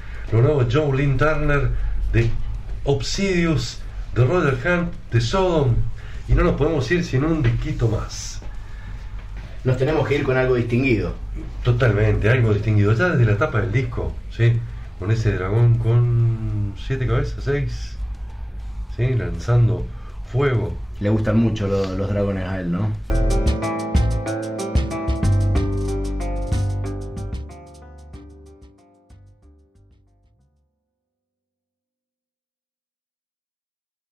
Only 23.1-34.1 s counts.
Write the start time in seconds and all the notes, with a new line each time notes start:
Already playing: E1 A2 E3 G3 C4 G4
23.11 cabasa
23.15 cabasa
23.30 G3, cabasa
23.46 kick, cabasa
23.62 E3, cabasa
23.79 cabasa
23.94 A1 C4, kick, cabasa
24.11 cabasa
24.26 A2, cabasa
24.43 cabasa
24.59 G3, cabasa
24.75 kick, cabasa
24.91 E3, cabasa
25.08 kick, cabasa
25.15 cabasa
25.23 G1 C4, cabasa
25.32 cabasa
25.40 cabasa
25.55 G2 G4, kick, cabasa
25.72 cabasa
25.77 cabasa
25.80 cabasa
25.85 G3, cabasa
25.88 cabasa
26.05 cabasa
26.20 F3, cabasa
26.36 cabasa
26.42 cabasa
26.47 cabasa
26.52 G1 B3, kick, cabasa
26.55 cabasa
26.57 cabasa
26.59 cabasa
26.61 cabasa
26.64 cabasa
26.66 cabasa
26.69 cabasa
26.84 G2, cabasa
27.01 cabasa
27.16 G1 G3, cabasa
27.33 D2, kick, cabasa
27.49 F3, cabasa
27.67 cabasa
27.74 cabasa
27.82 B3
27.98 cabasa
28.13 G2 G4, kick, cabasa
28.30 cabasa
28.46 G3, cabasa
28.62 kick, cabasa
28.78 F3, cabasa
28.94 cabasa
29.10 G1 B3, kick, cabasa
29.27 cabasa
29.42 D2 G2, cabasa
29.59 cabasa
29.74 G1 G3, cabasa
29.91 kick, cabasa
30.07 F3, cabasa
30.23 kick, cabasa
30.39 D2 B3, cabasa
30.56 cabasa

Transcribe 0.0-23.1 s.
lo nuevo Joe Lynn Turner de Obsidious, de Roger Hunt, de Sodom. Y no nos podemos ir sin un disquito más. Nos tenemos que ir con algo distinguido. Totalmente, algo distinguido. Ya desde la tapa del disco, ¿sí? Con ese dragón con siete cabezas, seis, ¿sí? Lanzando fuego. Le gustan mucho lo- los dragones a él, ¿no?